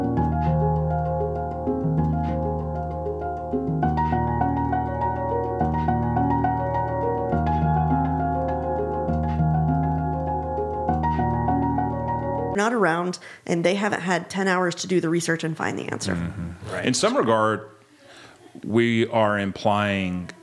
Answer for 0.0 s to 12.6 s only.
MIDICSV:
0, 0, Header, 1, 2, 480
1, 0, Start_track
1, 0, Tempo, 589391
1, 153, Time_signature, 3, 2, 24, 8
1, 1116, Tempo, 611621
1, 3516, Tempo, 579151
1, 6876, Tempo, 596421
1, 10150, End_track
2, 0, Start_track
2, 0, Title_t, "Felt piano"
2, 0, Program_c, 0, 0
2, 0, Control_c, 0, 64, 127
2, 0, Note_on_c, 0, 39, 71
2, 0, Note_on_c, 0, 46, 53
2, 0, Note_on_c, 0, 61, 58
2, 0, Note_on_c, 0, 70, 59
2, 0, Note_on_c, 0, 73, 55
2, 0, Note_on_c, 0, 78, 61
2, 0, Note_on_c, 0, 82, 60
2, 23, Note_off_c, 0, 46, 0
2, 23, Note_on_c, 0, 46, 53
2, 102, Note_off_c, 0, 70, 0
2, 115, Note_off_c, 0, 39, 0
2, 138, Note_on_c, 0, 39, 66
2, 138, Note_on_c, 0, 80, 72
2, 147, Note_off_c, 0, 46, 0
2, 147, Note_off_c, 0, 61, 0
2, 168, Control_c, 0, 64, 0
2, 169, Note_off_c, 0, 78, 0
2, 170, Note_off_c, 0, 73, 0
2, 173, Note_off_c, 0, 82, 0
2, 260, Note_on_c, 0, 77, 58
2, 320, Control_c, 0, 64, 127
2, 335, Note_off_c, 0, 80, 0
2, 375, Note_on_c, 0, 72, 51
2, 379, Note_on_c, 0, 51, 51
2, 456, Note_off_c, 0, 77, 0
2, 501, Note_on_c, 0, 68, 48
2, 574, Note_off_c, 0, 72, 0
2, 619, Note_on_c, 0, 72, 51
2, 698, Note_off_c, 0, 68, 0
2, 736, Note_on_c, 0, 77, 51
2, 769, Note_off_c, 0, 51, 0
2, 818, Note_off_c, 0, 72, 0
2, 856, Note_on_c, 0, 72, 56
2, 937, Note_off_c, 0, 77, 0
2, 978, Note_on_c, 0, 68, 51
2, 1060, Note_off_c, 0, 72, 0
2, 1102, Note_on_c, 0, 77, 52
2, 1181, Note_off_c, 0, 68, 0
2, 1228, Note_on_c, 0, 72, 49
2, 1301, Note_off_c, 0, 77, 0
2, 1349, Note_on_c, 0, 68, 55
2, 1350, Note_on_c, 0, 60, 52
2, 1425, Note_off_c, 0, 72, 0
2, 1478, Note_on_c, 0, 51, 47
2, 1548, Note_off_c, 0, 68, 0
2, 1562, Note_off_c, 0, 39, 0
2, 1591, Note_on_c, 0, 39, 59
2, 1596, Note_on_c, 0, 80, 52
2, 1615, Control_c, 0, 64, 0
2, 1674, Note_off_c, 0, 51, 0
2, 1710, Note_on_c, 0, 77, 49
2, 1744, Note_off_c, 0, 60, 0
2, 1779, Control_c, 0, 64, 127
2, 1795, Note_off_c, 0, 80, 0
2, 1831, Note_on_c, 0, 51, 46
2, 1834, Note_on_c, 0, 72, 51
2, 1913, Note_off_c, 0, 77, 0
2, 1961, Note_on_c, 0, 68, 42
2, 2036, Note_off_c, 0, 72, 0
2, 2082, Note_on_c, 0, 72, 50
2, 2160, Note_off_c, 0, 68, 0
2, 2199, Note_on_c, 0, 77, 49
2, 2229, Note_off_c, 0, 51, 0
2, 2280, Note_off_c, 0, 72, 0
2, 2321, Note_on_c, 0, 72, 55
2, 2398, Note_off_c, 0, 77, 0
2, 2438, Note_on_c, 0, 68, 46
2, 2518, Note_off_c, 0, 72, 0
2, 2562, Note_on_c, 0, 77, 55
2, 2637, Note_off_c, 0, 68, 0
2, 2686, Note_on_c, 0, 72, 46
2, 2759, Note_off_c, 0, 77, 0
2, 2806, Note_on_c, 0, 68, 52
2, 2809, Note_on_c, 0, 60, 49
2, 2882, Note_off_c, 0, 72, 0
2, 2923, Note_on_c, 0, 51, 47
2, 3001, Note_off_c, 0, 68, 0
2, 3014, Note_off_c, 0, 39, 0
2, 3043, Note_on_c, 0, 39, 70
2, 3043, Note_on_c, 0, 78, 68
2, 3046, Note_off_c, 0, 51, 0
2, 3049, Note_off_c, 0, 60, 0
2, 3064, Control_c, 0, 64, 0
2, 3158, Note_on_c, 0, 82, 88
2, 3196, Control_c, 0, 64, 127
2, 3234, Note_off_c, 0, 78, 0
2, 3275, Note_on_c, 0, 46, 56
2, 3277, Note_on_c, 0, 78, 59
2, 3350, Note_off_c, 0, 82, 0
2, 3394, Note_on_c, 0, 80, 49
2, 3467, Note_off_c, 0, 78, 0
2, 3499, Note_on_c, 0, 61, 58
2, 3501, Note_on_c, 0, 78, 69
2, 3513, Note_off_c, 0, 80, 0
2, 3629, Note_on_c, 0, 82, 60
2, 3659, Note_off_c, 0, 46, 0
2, 3704, Note_off_c, 0, 78, 0
2, 3761, Note_on_c, 0, 78, 71
2, 3829, Note_off_c, 0, 82, 0
2, 3881, Note_on_c, 0, 73, 60
2, 3897, Note_off_c, 0, 61, 0
2, 3955, Note_off_c, 0, 78, 0
2, 4000, Note_on_c, 0, 82, 70
2, 4074, Note_off_c, 0, 73, 0
2, 4122, Note_on_c, 0, 73, 61
2, 4193, Note_off_c, 0, 82, 0
2, 4247, Note_on_c, 0, 70, 67
2, 4314, Note_off_c, 0, 73, 0
2, 4363, Note_on_c, 0, 73, 60
2, 4435, Note_off_c, 0, 70, 0
2, 4443, Note_off_c, 0, 39, 0
2, 4489, Note_on_c, 0, 39, 72
2, 4491, Note_on_c, 0, 78, 62
2, 4495, Control_c, 0, 64, 0
2, 4553, Note_off_c, 0, 73, 0
2, 4601, Note_on_c, 0, 82, 68
2, 4616, Control_c, 0, 64, 127
2, 4676, Note_off_c, 0, 78, 0
2, 4718, Note_on_c, 0, 46, 59
2, 4720, Note_on_c, 0, 78, 72
2, 4790, Note_off_c, 0, 82, 0
2, 4840, Note_on_c, 0, 80, 55
2, 4909, Note_off_c, 0, 78, 0
2, 4954, Note_on_c, 0, 61, 67
2, 4954, Note_on_c, 0, 78, 67
2, 4957, Note_off_c, 0, 80, 0
2, 5069, Note_on_c, 0, 82, 74
2, 5097, Note_off_c, 0, 46, 0
2, 5144, Note_off_c, 0, 78, 0
2, 5184, Note_on_c, 0, 78, 75
2, 5261, Note_off_c, 0, 82, 0
2, 5311, Note_on_c, 0, 73, 66
2, 5334, Note_off_c, 0, 61, 0
2, 5379, Note_off_c, 0, 78, 0
2, 5434, Note_on_c, 0, 82, 75
2, 5503, Note_off_c, 0, 73, 0
2, 5548, Note_on_c, 0, 73, 69
2, 5625, Note_off_c, 0, 82, 0
2, 5670, Note_on_c, 0, 70, 70
2, 5742, Note_off_c, 0, 73, 0
2, 5790, Note_on_c, 0, 73, 66
2, 5863, Note_off_c, 0, 70, 0
2, 5883, Note_off_c, 0, 39, 0
2, 5911, Note_off_c, 0, 73, 0
2, 5913, Note_on_c, 0, 77, 72
2, 5914, Note_on_c, 0, 39, 78
2, 5927, Control_c, 0, 64, 0
2, 6032, Note_on_c, 0, 80, 94
2, 6058, Control_c, 0, 64, 127
2, 6104, Note_off_c, 0, 77, 0
2, 6159, Note_on_c, 0, 51, 63
2, 6160, Note_on_c, 0, 77, 72
2, 6223, Note_off_c, 0, 80, 0
2, 6281, Note_on_c, 0, 78, 51
2, 6347, Note_off_c, 0, 77, 0
2, 6394, Note_on_c, 0, 77, 68
2, 6395, Note_off_c, 0, 78, 0
2, 6397, Note_on_c, 0, 60, 67
2, 6516, Note_on_c, 0, 80, 67
2, 6539, Note_off_c, 0, 51, 0
2, 6586, Note_off_c, 0, 77, 0
2, 6638, Note_on_c, 0, 77, 67
2, 6708, Note_off_c, 0, 80, 0
2, 6762, Note_on_c, 0, 72, 60
2, 6782, Note_off_c, 0, 60, 0
2, 6830, Note_off_c, 0, 77, 0
2, 6876, Note_on_c, 0, 80, 72
2, 6952, Note_off_c, 0, 72, 0
2, 6998, Note_on_c, 0, 72, 62
2, 7067, Note_off_c, 0, 80, 0
2, 7116, Note_on_c, 0, 68, 56
2, 7188, Note_off_c, 0, 72, 0
2, 7238, Note_on_c, 0, 72, 60
2, 7307, Note_off_c, 0, 68, 0
2, 7324, Note_off_c, 0, 39, 0
2, 7356, Note_on_c, 0, 39, 60
2, 7358, Note_on_c, 0, 77, 59
2, 7370, Control_c, 0, 64, 0
2, 7429, Note_off_c, 0, 72, 0
2, 7481, Note_on_c, 0, 80, 58
2, 7502, Control_c, 0, 64, 127
2, 7550, Note_off_c, 0, 77, 0
2, 7605, Note_on_c, 0, 77, 53
2, 7606, Note_on_c, 0, 51, 55
2, 7672, Note_off_c, 0, 80, 0
2, 7727, Note_on_c, 0, 78, 49
2, 7794, Note_off_c, 0, 77, 0
2, 7841, Note_on_c, 0, 60, 49
2, 7842, Note_on_c, 0, 77, 56
2, 7843, Note_off_c, 0, 78, 0
2, 7961, Note_on_c, 0, 80, 59
2, 7987, Note_off_c, 0, 51, 0
2, 8033, Note_off_c, 0, 77, 0
2, 8079, Note_on_c, 0, 77, 57
2, 8153, Note_off_c, 0, 80, 0
2, 8203, Note_on_c, 0, 72, 49
2, 8226, Note_off_c, 0, 60, 0
2, 8273, Note_off_c, 0, 77, 0
2, 8317, Note_on_c, 0, 80, 54
2, 8395, Note_off_c, 0, 72, 0
2, 8439, Note_on_c, 0, 72, 47
2, 8513, Note_off_c, 0, 80, 0
2, 8560, Note_on_c, 0, 68, 55
2, 8635, Note_off_c, 0, 72, 0
2, 8686, Note_on_c, 0, 72, 55
2, 8755, Note_off_c, 0, 68, 0
2, 8774, Note_off_c, 0, 39, 0
2, 8806, Note_off_c, 0, 72, 0
2, 8808, Note_on_c, 0, 39, 62
2, 8810, Note_on_c, 0, 78, 58
2, 8821, Control_c, 0, 64, 0
2, 8928, Note_on_c, 0, 82, 80
2, 8969, Control_c, 0, 64, 127
2, 9000, Note_off_c, 0, 78, 0
2, 9049, Note_on_c, 0, 46, 52
2, 9053, Note_on_c, 0, 78, 54
2, 9118, Note_off_c, 0, 82, 0
2, 9169, Note_on_c, 0, 80, 46
2, 9240, Note_off_c, 0, 78, 0
2, 9286, Note_off_c, 0, 80, 0
2, 9287, Note_on_c, 0, 61, 58
2, 9288, Note_on_c, 0, 78, 58
2, 9403, Note_on_c, 0, 82, 62
2, 9429, Note_off_c, 0, 46, 0
2, 9477, Note_off_c, 0, 78, 0
2, 9529, Note_on_c, 0, 78, 60
2, 9594, Note_off_c, 0, 82, 0
2, 9642, Note_on_c, 0, 73, 51
2, 9668, Note_off_c, 0, 61, 0
2, 9718, Note_off_c, 0, 78, 0
2, 9770, Note_on_c, 0, 82, 64
2, 9834, Note_off_c, 0, 73, 0
2, 9887, Note_on_c, 0, 73, 53
2, 9957, Note_off_c, 0, 82, 0
2, 10011, Note_on_c, 0, 70, 57
2, 10074, Note_off_c, 0, 73, 0
2, 10150, Note_off_c, 0, 39, 0
2, 10150, Note_off_c, 0, 70, 0
2, 10150, End_track
0, 0, End_of_file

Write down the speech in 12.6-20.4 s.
not around and they haven't had 10 hours to do the research and find the answer. Mm-hmm. In some regard, we are implying